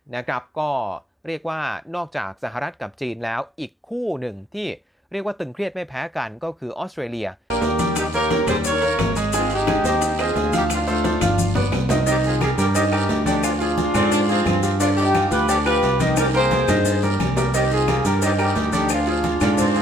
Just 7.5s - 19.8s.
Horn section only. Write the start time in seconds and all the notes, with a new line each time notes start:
Already playing: G4 A#4
7.97 D#4 G4
8.14 G4 A#4
8.49 G#4 C5
8.66 A#4 C#5
9.35 C4 F4
9.53 D#4 G4
9.87 D#4 G4
10.21 F4 G#4
10.56 D#4 G4
10.73 D4 F4
10.89 D4 F4
12.09 D#4 G4
12.26 F4 G#4
12.43 D#4 G#4
12.59 G4 A#4
12.75 D#4 G4
12.92 D#4 G4
13.26 D#4 G4
13.43 D4 F4
13.59 D4 F4
14.80 D4 F4
14.97 D#4 G4
15.30 G4 B4
15.49 D4 G4
15.66 G4 B4
16.01 D#4 G4
16.18 G4 A#4
16.36 G#4 C5
17.56 D#4 G4
17.73 F4 G#4
18.07 G4 A#4
18.25 D#4 G4
18.41 D#4 G4
18.76 D#4 G4
18.92 D4 F4
19.10 D4 F4